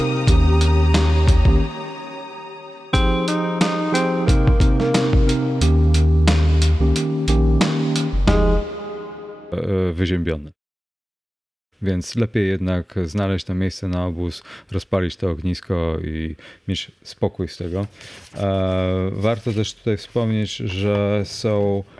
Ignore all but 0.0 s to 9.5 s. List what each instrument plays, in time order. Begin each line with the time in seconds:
Already playing: tine electric piano C3 C4 D#4 A#4, string section G4 C5 A#5 D#6
0.27 sub bass D#2, tine electric piano D#3 A#3 C#4 G4, string section C#5, kick, closed hi-hat
0.61 closed hi-hat
0.94 snare, closed hi-hat
1.28 kick, closed hi-hat
1.45 sub bass C#2, tine electric piano D#3 A#3 C#4 G4, kick
2.93 tine electric piano F3 D#4 G4 G#4, tenor saxophone C4, kick, closed hi-hat
3.28 tenor saxophone D#4, closed hi-hat
3.61 tenor saxophone D#4, snare, closed hi-hat
3.92 tine electric piano F3 D#4 G4 G#4, tenor saxophone C4, closed hi-hat
4.26 tine electric piano C3 C4 D#4 A#4, tenor saxophone A#3, kick, closed hi-hat
4.47 kick
4.60 tine electric piano C3 C4 D#4 A#4, kick, closed hi-hat
4.80 tenor saxophone A#3, snare
4.94 tine electric piano C3 C4 D#4 A#4, snare, closed hi-hat
5.13 kick
5.26 tine electric piano C3 C4 D#4 A#4, closed hi-hat
5.61 sub bass D#2, tine electric piano D#3 A#3 C#4 G4, closed hi-hat
5.94 closed hi-hat
6.28 snare, closed hi-hat
6.62 closed hi-hat
6.80 sub bass C#2, tine electric piano D#3 A#3 C#4 G4
6.96 closed hi-hat
7.27 sub bass A#1, tine electric piano D#3 A#3 C#4 G4, closed hi-hat
7.61 snare, closed hi-hat
7.96 closed hi-hat
8.13 sub bass F#1
8.27 sub bass F1, tine electric piano F3 D#4 G4 G#4, tenor saxophone G#3, snare, floor tom